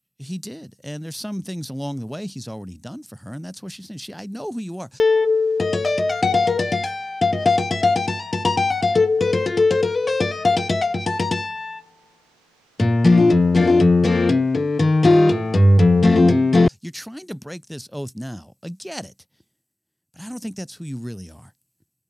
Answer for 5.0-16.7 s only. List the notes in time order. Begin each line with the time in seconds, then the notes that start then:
Already playing: A4
5.60 D#5
5.73 C#5
5.85 D5
5.98 D#5
6.09 F5
6.23 F#5
6.34 F5
6.47 A#4
6.59 D5
6.72 F5
6.84 G5
7.21 F5
7.33 D#5
7.46 F5
7.58 G5
7.71 E5
7.83 F5
7.96 G5
8.08 A5
8.20 A#5
8.33 A5
8.45 A#5
8.57 G5
8.70 F#5
8.83 F5
8.95 A4
9.21 B4
9.33 C5
9.46 F4
9.57 A4
9.71 C5
9.83 A#4
9.96 B4
10.07 C5
10.21 D5
10.32 D#5
10.45 F5
10.57 G5
10.70 E5
10.81 F5
10.94 G5
11.06 A5
11.19 A#5
11.31 A5
12.80 A#2
13.05 F3 A#3 D4 F4
13.18 D4 F4
13.30 F2
13.55 F3 A#3 D4 F4
13.67 D4 F4
13.80 F2
14.04 F3 A#3 C4 F4
14.29 C3
14.54 D3
14.79 D#3
15.03 D#3 G3 D#4 F4
15.29 A2
15.54 G2
15.79 F2
16.03 F3 A3 C4 F4
16.16 C4 F4
16.28 C3
16.53 F3 A3 C4 F4